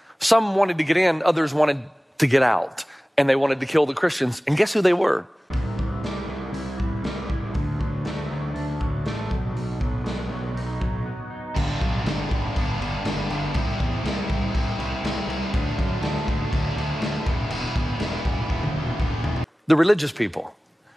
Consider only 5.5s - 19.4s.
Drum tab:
CC |----------------|----------------|----------------|x-x-x-x-x-x-x-x-|
HH |o---o---o---o---|o---o---o---o---|o---o---o-------|----------------|
SD |----o-------o---|----o-------o---|----o-----------|----o-------o---|
T1 |----------------|----------------|----------------|----------------|
T2 |----------------|----------------|----------------|----------------|
FT |----------------|----------------|----------------|----------------|
BD |o-o-------o---o-|o-o-------o---o-|--o-------o-----|o-o---o-o-------|

CC |x-x-x-x-x-x-x-x-|x-x-x-x-x-x-x-x-|x-x-x-x---------|
HH |----------------|----------------|----------------|
SD |----o-------o---|----oo------o---|----o-----------|
T1 |----------------|----------------|---------o------|
T2 |----------------|----------------|-----------o----|
FT |----------------|----------------|--------------oo|
BD |o-o---o-o-------|o-o---o-o-----o-|--o---o-o---o---|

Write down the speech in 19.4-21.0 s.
The religious people.